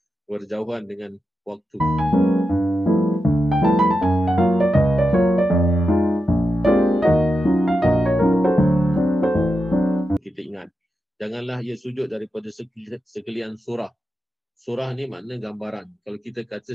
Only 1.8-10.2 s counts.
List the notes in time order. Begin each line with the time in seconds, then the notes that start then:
Already playing: D#2 B5
1.98 G#5
2.12 F#3 G#3 A#3 B3 C#4
2.49 G2
2.86 F3 G3 A3 B3 E4
3.25 D2
3.52 G5
3.62 F3 G3 A3 B3 E4 A5
3.79 B5
3.90 A5
4.01 F#2 G#5
4.27 F#5
4.37 F#3 A#3 F4 F5
4.60 D5
4.74 C#2 D#5
4.98 D5
5.13 F#3 A#3 F4 C#5
5.38 D5
5.50 F2
5.88 G#3 D#4 F4
6.28 A#1
6.65 G#3 A#3 C4 D4 F4 G4 G#4 D5
7.02 F#4 A#4 D#5
7.07 D#2
7.45 F#3 C#4 D#4 F4
7.68 F5
7.82 A#1 A#2 F#4 A#4 D#5
8.05 C#5
8.19 F#3 C#4 D#4 F4 A#4
8.33 A#4
8.44 F#4 A4 C5
8.58 D2 F#3
8.96 F#3 C4 D4
9.22 F#4 A4 C5
9.34 A1
9.71 F#3 C4 D4
10.10 G2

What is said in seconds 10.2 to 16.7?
kita ingat. Janganlah ia sujud daripada sekali- sekalian surah. Surah ni makna gambaran. Kalau kita kata